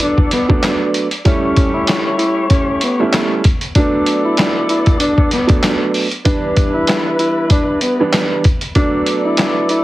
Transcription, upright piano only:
0.00 0.34 F#3 loud
0.00 0.34 A3 medium
0.00 0.34 B3 medium
0.00 0.34 D4 loud
0.48 1.06 F#3 medium
0.48 1.06 A3 medium
0.48 1.06 B3 loud
0.48 1.06 D4 loud
1.25 2.83 G3 loud
1.25 2.84 A3 medium
1.25 2.84 C#4 medium
1.25 2.84 E4 loud
2.99 3.41 G3 loud
2.99 3.41 A3 medium
2.99 3.42 C#4 medium
2.99 3.42 E4 loud
3.77 5.35 F#3 medium
3.77 5.35 A3 medium
3.77 5.35 B3 medium
3.77 5.35 D4 loud
5.47 6.05 F#3 loud
5.47 6.05 A3 medium
5.47 6.05 B3 medium
5.47 6.05 D4 loud
6.25 7.83 E3 medium
6.25 7.84 G3 medium
6.25 7.84 B3 medium
6.25 7.84 D4 loud
8.00 8.41 E3 medium
8.00 8.42 G3 medium
8.00 8.42 B3 medium
8.00 8.42 D4 loud
8.76 9.84 F#3 loud
8.76 9.84 A3 medium
8.76 9.84 B3 medium
8.76 9.84 D4 loud

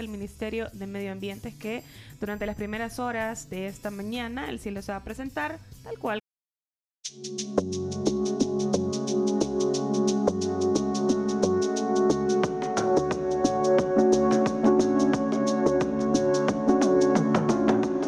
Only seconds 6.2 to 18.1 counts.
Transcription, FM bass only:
7.58 8.02 F#2 medium
8.07 8.22 C#2 medium
8.41 8.68 F#1 medium
8.74 8.89 F#2 medium
9.41 9.57 C#2 medium
10.27 10.71 F#2 medium
10.75 10.91 C#2 medium
11.09 11.38 F#1 medium
11.43 11.59 F#2 medium
12.10 12.26 C#2 medium
12.97 13.41 D2 medium
13.44 13.60 A1 medium
13.79 14.07 D1 medium
14.12 14.28 D2 medium
14.79 14.95 A1 medium
15.66 16.10 D2 medium
16.14 16.30 A1 medium
16.49 16.77 D1 medium
17.50 17.66 A1 medium
17.69 17.81 A1 medium

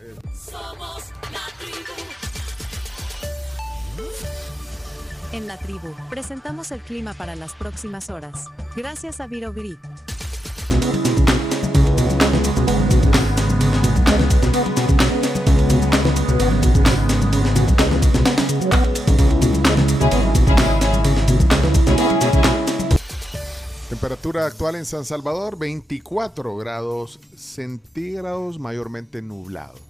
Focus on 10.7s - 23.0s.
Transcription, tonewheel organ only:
10.71 10.80 B2 medium
10.81 10.91 B3 medium
11.05 11.14 B2 loud
11.17 11.25 C#3 medium
11.28 11.37 B2 medium
11.75 11.84 C#3 medium
11.98 12.07 B2 loud
12.21 12.30 G#3 loud
12.33 12.38 E3 medium
12.57 12.66 B2 medium
12.67 12.77 B3 medium
12.91 13.00 B2 loud
13.03 13.11 C#3 medium
13.14 13.23 B2 medium
13.60 13.70 C#3 medium
13.84 13.93 B2 loud
14.07 14.16 G#3 loud
14.19 14.24 E3 medium
14.42 14.52 B2 medium
14.53 14.63 B3 medium
14.77 14.86 B2 loud
14.89 14.97 C#3 medium
15.00 15.09 B2 medium
15.46 15.56 C#3 medium
15.70 15.79 B2 loud
15.93 16.02 G#3 loud
16.05 16.10 E3 medium
16.28 16.38 B2 medium
16.39 16.49 B3 medium
16.63 16.72 B2 loud
16.75 16.83 C#3 medium
16.86 16.95 B2 medium
17.32 17.42 C#3 medium
17.55 17.65 B2 loud
17.79 17.88 G#3 loud
17.91 17.96 E3 medium
18.14 18.24 B2 medium
18.25 18.35 B3 medium
18.49 18.60 C#3 medium
18.61 18.71 F#3 medium
18.72 18.84 B3 medium
19.08 19.16 C#3 medium
19.19 19.28 C#3 medium
19.42 19.51 B2 loud
19.65 19.75 G#3 loud
19.77 19.82 E3 medium
20.00 20.11 B2 medium
20.12 20.21 B3 medium
20.35 20.44 B2 loud
20.47 20.56 C#3 medium
20.58 20.68 B2 medium
21.05 21.14 C#3 medium
21.28 21.37 B2 loud
21.51 21.61 G#3 loud
21.64 21.69 E3 medium
21.87 21.97 B2 medium
21.98 22.07 B3 medium
22.21 22.30 B2 loud
22.33 22.42 C#3 medium
22.44 22.54 B2 medium
22.91 22.96 C#3 medium

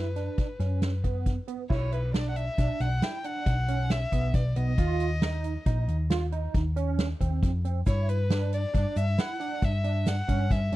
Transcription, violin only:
0.00 1.27 B4 medium
1.70 1.94 C#5 medium
1.92 2.14 B4 medium
2.14 2.28 D5 medium
2.29 2.38 F#5 medium
2.36 2.82 E5 medium
2.80 3.04 F#5 medium
3.03 3.26 G5 medium
3.25 3.92 F#5 loud
3.91 4.36 E5 medium
4.34 4.58 D5 medium
4.56 5.88 D#5 medium
7.87 8.10 C#5 medium
8.09 8.53 B4 medium
8.53 8.98 D5 medium
8.97 9.21 E5 medium
9.19 9.66 F#5 medium
9.64 10.09 E5 medium
10.08 10.53 F#5 medium
10.51 10.75 E5 medium

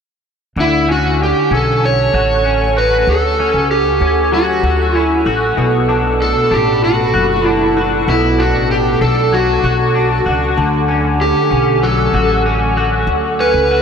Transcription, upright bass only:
0.56 1.31 D2 medium
1.51 2.11 B1 medium
2.14 3.04 A1 medium
3.07 3.52 D2 medium
3.54 3.99 C#2 medium
4.01 4.60 D2 medium
4.64 5.23 D2 loud
5.26 5.56 A1 medium
5.57 6.32 B1 medium
6.51 7.11 A1 medium
7.14 8.04 F#1 medium
8.08 8.55 B1 medium
8.55 8.99 A1 medium
9.01 9.61 B1 medium
9.64 10.23 B1 medium
10.26 10.56 C#2 medium
10.57 11.32 D2 medium
11.51 12.11 B1 medium
12.14 13.04 A1 medium
13.07 13.52 D2 medium
13.54 13.82 C#2 medium

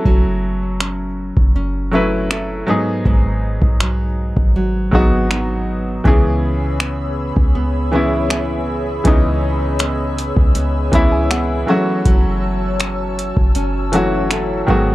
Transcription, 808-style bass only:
0.06 1.33 F#1 loud
1.37 2.64 F#1 loud
3.06 3.60 G#1 loud
3.62 4.34 B1 loud
4.37 4.91 G#1 loud
4.93 6.01 G#1 loud
6.05 7.33 C#2 loud
7.37 9.01 C#2 loud
9.05 10.33 C#2 loud
10.37 10.91 C#2 loud
10.93 11.65 C#2 loud
12.06 13.33 F#1 loud
13.37 14.64 F#1 loud
14.68 14.95 G#1 medium

